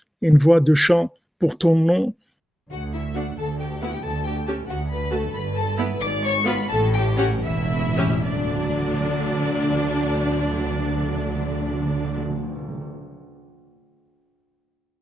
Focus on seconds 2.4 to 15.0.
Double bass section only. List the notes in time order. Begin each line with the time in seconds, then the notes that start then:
2.71 D2
3.38 D2
4.04 D2
4.68 D2
5.34 G1
6.00 G#1
6.70 A1
7.44 E1
8.25 D2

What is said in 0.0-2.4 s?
une voix de chant pour ton nom,